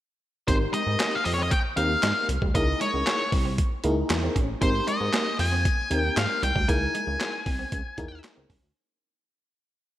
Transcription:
0.47 G#1 C4 D#4 G4 A#4 C5, kick, closed hi-hat
0.74 G#3 D#5, closed hi-hat
0.87 G#2, muted clean electric guitar stroke
1.00 A#3, snare, clap, closed hi-hat
1.15 F5
1.25 F2 D#5, muted clean electric guitar stroke, open hi-hat
1.34 C#5
1.38 C4
1.43 D#5
1.51 G5, kick, closed hi-hat
1.77 D#2 A#3 C4 D#4 G4 A#4 F5, closed hi-hat
2.03 G#2 G#3, snare, clap, closed hi-hat
2.29 C2, muted clean electric guitar stroke, closed hi-hat
2.42 D2 G3, kick
2.54 C#2 A#3 D#4 E4 G#4 A#4 D#5, kick, closed hi-hat
2.81 G#3 C#5, closed hi-hat
2.94 C#2, muted clean electric guitar stroke
3.07 A#3, snare, clap, closed hi-hat
3.32 C2, muted clean electric guitar stroke, kick, open hi-hat
3.45 C4
3.58 kick, closed hi-hat
3.84 C#2 A#3 D#4 E4 G#4 A#4, closed hi-hat
4.10 E2, muted clean electric guitar stroke, snare, clap, closed hi-hat
4.23 C4
4.36 A1 C#4, kick, closed hi-hat
4.61 G#1 C4 D#4 G4 A#4 C5, kick, closed hi-hat
4.87 G#3 D#5, closed hi-hat
5.00 G#2, muted clean electric guitar stroke
5.13 A#3, snare, clap, closed hi-hat
5.39 F2 G#5, muted clean electric guitar stroke, open hi-hat
5.52 C4
5.65 kick, closed hi-hat
5.90 D#2 A#3 C4 D#4 G4 A#4, closed hi-hat
5.95 G5
6.17 G#2 G#3 F5, snare, clap, closed hi-hat
6.43 C2 G5, muted clean electric guitar stroke, closed hi-hat
6.55 D2 G3, kick
6.68 C#2 A#3 D#4 E4 G#4 A#4 G#5, kick, closed hi-hat
6.94 G#3, closed hi-hat
7.07 C#2, muted clean electric guitar stroke
7.20 A#3, snare, clap, closed hi-hat
7.46 C2, muted clean electric guitar stroke, kick, open hi-hat
7.59 C4
7.72 C#2, kick, closed hi-hat
7.98 E2 A#3 D#4 E4 G#4 A#4, kick, closed hi-hat
8.11 D#2
8.24 muted clean electric guitar stroke, snare, clap, closed hi-hat
8.36 C#2 C4
8.50 C2 C#4, kick, open hi-hat
8.63 D2

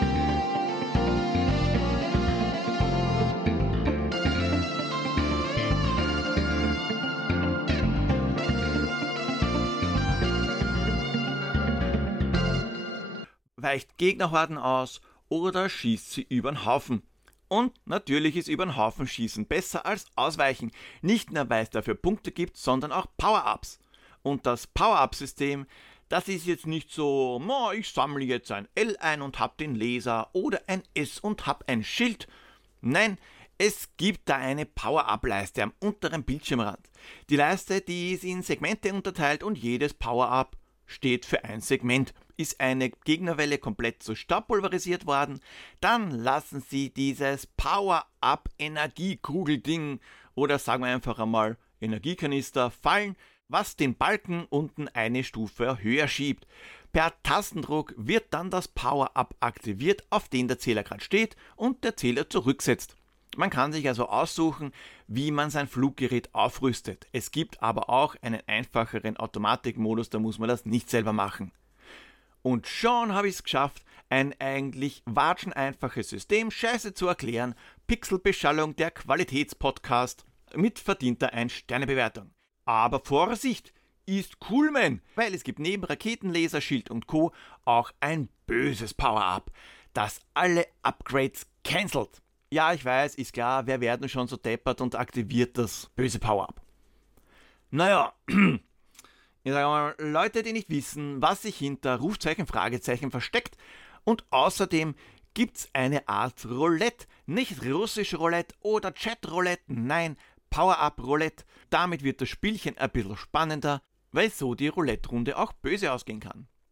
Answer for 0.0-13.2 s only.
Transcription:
Already playing: D3 G3 A#3 C4 D4 F4 G4 A#4
0.02 C2 A#3
0.15 D2
0.29 D4
0.42 muted clean electric guitar stroke
0.55 D4
0.69 A4
0.82 C4
0.95 A#1 G3 C4 D4 F4 A#4, muted clean electric guitar stroke
1.07 D4
1.34 F2
1.48 G1 C4 D4
1.61 F1
1.74 A#1 F3 G3 A#3 C4 C#4 F4 G4 A#4
1.81 C#4
2.01 F4, muted clean electric guitar stroke
2.14 A#1 G3
2.27 A#1
2.41 A3
2.54 F4, muted clean electric guitar stroke
2.67 A#3
2.80 F1 F3 G3 A3 C4 E4 F4 G4 A4 E5
3.06 E1 G3 C4 E4 F4 G4, muted clean electric guitar stroke
3.14 A4
3.20 A3
3.34 muted clean electric guitar stroke
3.46 E2 A3
3.59 G1 C4
3.73 A1
3.85 D2 D3 F3 A3 C4 D4 E4 C5
4.12 F3 D4 E4 C5 F5, muted clean electric guitar stroke
4.25 D2 C4
4.38 F2 E5
4.53 D4
4.66 muted clean electric guitar stroke
4.79 D4
4.92 C5
5.05 C4
5.17 D2 F3 D4 E4 C5 D5, muted clean electric guitar stroke
5.31 D4
5.45 D5
5.57 A2
5.70 G1 C4
5.84 A1
5.98 D2 F3 D4 E4 C5 F5
6.24 E3 F3 D4 C5, muted clean electric guitar stroke
6.37 D2 G3
6.50 D2
6.64 A3
6.77 muted clean electric guitar stroke
6.90 A3
7.03 C4
7.29 F2 E3 F3 D4 C5, muted clean electric guitar stroke
7.43 D4
7.56 muted clean electric guitar stroke
7.69 D2 C4
7.82 F1 A3
7.96 G1
8.09 C2 A#3 C4 D4 F4 C5
8.35 A#3 D4 E4 A#4 F5, muted clean electric guitar stroke
8.43 F4
8.49 C2 A#3
8.62 D2
8.76 D4
8.89 muted clean electric guitar stroke
9.02 D4
9.17 E5
9.28 C4
9.42 A#1 A#3 D4 F4 C5 D5, muted clean electric guitar stroke
9.55 D4
9.82 F2
9.95 G1 C4 G5
10.08 F1
10.21 A#1 C#3 G3 A#3 F4 G4 C#5 F5
10.47 A#3 F4 G4 C#5, muted clean electric guitar stroke
10.61 A#1 G3
10.75 A#1
10.87 A3
11.01 muted clean electric guitar stroke
11.14 A#3
11.27 C4
11.40 A#3 C#4 G4 C#5
11.54 C#2 A#3 F4 G4 C5, muted clean electric guitar stroke
11.62 C#5
11.67 A#3
11.80 A#1 A#3 C#4 G4 C#5, muted clean electric guitar stroke
11.93 C#2 A3
12.07 G3
12.20 C2
12.33 F1 E3 F3 G3 A3 C4 F4 G4 C5 E5 F5

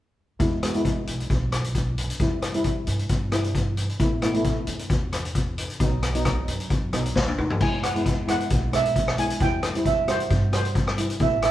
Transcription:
0.39 E2 G#3 B3 E4, kick, closed hi-hat
0.63 G#3 B3 F#4, cross-stick, closed hi-hat
0.74 G#3 B3 E4, closed hi-hat
0.85 kick, closed hi-hat
1.07 B1, closed hi-hat
1.20 closed hi-hat
1.30 B1, kick, closed hi-hat
1.52 cross-stick, closed hi-hat
1.64 closed hi-hat
1.75 kick, closed hi-hat
1.98 closed hi-hat
2.10 closed hi-hat
2.20 E2 G3 C4 E4, kick, closed hi-hat
2.42 cross-stick, closed hi-hat
2.54 G3 C4 E4, closed hi-hat
2.64 kick, closed hi-hat
2.87 G2, closed hi-hat
2.99 closed hi-hat
3.09 G2, kick, closed hi-hat
3.32 G3 C4 E4, cross-stick, closed hi-hat
3.44 closed hi-hat
3.55 kick, closed hi-hat
3.77 closed hi-hat
3.90 closed hi-hat
3.99 A1 A3 B3 E4, kick, closed hi-hat
4.22 A3 B3 E4, cross-stick, closed hi-hat
4.34 A3 B3 E4, closed hi-hat
4.44 kick, closed hi-hat
4.67 E2, closed hi-hat
4.79 closed hi-hat
4.90 E2, kick, closed hi-hat
5.13 cross-stick, closed hi-hat
5.25 closed hi-hat
5.35 kick, closed hi-hat
5.58 closed hi-hat
5.70 closed hi-hat
5.80 B1 F#3 B3 D#4, kick, closed hi-hat
6.03 cross-stick, closed hi-hat
6.14 F#3 B3 D#4, closed hi-hat
6.25 kick, cross-stick, closed hi-hat
6.48 F#2, closed hi-hat
6.60 closed hi-hat
6.70 F#2, kick, closed hi-hat
6.93 B1 F#3 B3 D#4, cross-stick, closed hi-hat
7.06 closed hi-hat
7.16 kick, snare
7.28 high tom
7.38 D#2, mid tom
7.50 floor tom
7.60 E2 G#3 B3 E4 G#5, kick, crash
7.83 F#5, cross-stick, closed hi-hat
7.95 G#3 B3 E4, closed hi-hat
8.06 kick, closed hi-hat
8.27 G#3 B3 E4 F#5, cross-stick, closed hi-hat
8.40 closed hi-hat
8.50 B1, kick, closed hi-hat
8.72 G#3 B3 D#4 E5, cross-stick, closed hi-hat
8.85 closed hi-hat
8.96 kick, closed hi-hat
9.08 cross-stick
9.18 G#3 B3 E4 G#5, closed hi-hat
9.30 closed hi-hat
9.40 E2 G3 C4 E4 G5, kick, closed hi-hat
9.63 cross-stick, closed hi-hat
9.75 G3 C4 E4, closed hi-hat
9.85 E5, kick, closed hi-hat
10.07 G3 C4 F#4 C5, cross-stick, closed hi-hat
10.20 closed hi-hat
10.30 G2, kick, closed hi-hat
10.52 G3 C4 F#4 C5, cross-stick, closed hi-hat
10.65 closed hi-hat
10.75 kick, closed hi-hat
10.87 cross-stick
10.97 G3 C4 E4, closed hi-hat
11.10 closed hi-hat
11.19 A1 A3 B3 E4 E5, kick, closed hi-hat
11.42 E5, cross-stick, closed hi-hat

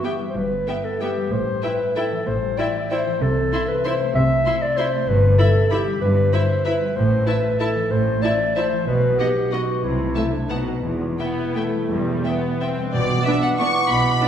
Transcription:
Already playing: G2 B3 B4
0.04 B3 E4 G4 E5 G5
0.19 G3
0.29 C5
0.35 G1 G2 B4
0.51 B3
0.67 B3 E4 E5 G5
0.84 A4 B4
1.00 B3 E4 G4 E5 G5
1.17 G3
1.32 A1 A2 C5
1.47 G3
1.63 E4 B4 E5 G5
1.80 E5
1.96 E4 A4 E5 G5
2.11 E3
2.26 A1 A2 C5
2.42 G3
2.58 E4 D5 E5 G5
2.75 E5
2.91 E4 C5 E5 G5
3.06 E3
3.21 C2 C3 A4
3.37 C4
3.53 E4 E5 C6
3.68 B4 E5
3.85 E4 C5 E5 C6
4.00 A3
4.15 C2 C3 E5
4.30 C4
4.46 E4 E5 C6
4.62 D5 E5
4.78 E4 C5 E5 C6
4.93 A3
5.08 G1 G2 B4
5.23 B3
5.38 E4 A4 E5 B5
5.55 E5
5.71 E4 G4 E5 B5
5.87 G3
6.02 G1 G2 B4
6.17 B3
6.33 E4 C5 E5 B5
6.49 E5
6.65 E4 B4 E5 B5
6.81 G3
6.96 A1 A2 C5
7.11 A3
7.27 E4 B4 E5 A5
7.43 E5
7.60 E4 A4 E5 A5
7.75 E3
7.91 A1 A2 C5
8.06 A3
8.23 E4 D5 E5 A5
8.40 E5
8.56 E4 C5 E5 A5
8.72 E3
8.87 B1 B2 B4
9.03 F#3
9.19 B3 D#4 G4 D#5 F#5
9.36 B4
9.52 B3 D#4 F#4 D#5 F#5
9.68 B3
9.83 C2 C3 E4
9.99 A3
10.15 A3 E4 E5 A5
10.33 D4 A4
10.50 B1 B2 B3 D#4 F#5 A5
10.67 F#4 B4
10.84 E1 E2 E3 E4
11.01 E4
11.19 B3 B4 E5 G5
11.38 G4
11.55 A3 B4 E5 G5
11.73 G3
11.90 E1 E2 E3 G3
12.07 E4
12.25 B3 B4 E5 G5
12.43 G4
12.61 C4 B4 E5 G5
12.76 B2 G3
12.81 B3
12.85 D4
12.90 B4
12.94 B1 B2 B3 F#4 B4 D5 D6
13.26 B3 D4 B4 D5 E5
13.42 F#5
13.58 B3 D4 E4 B4 D5 C#6
13.90 B1 B2 B5
14.22 B3 D4 B4 D5

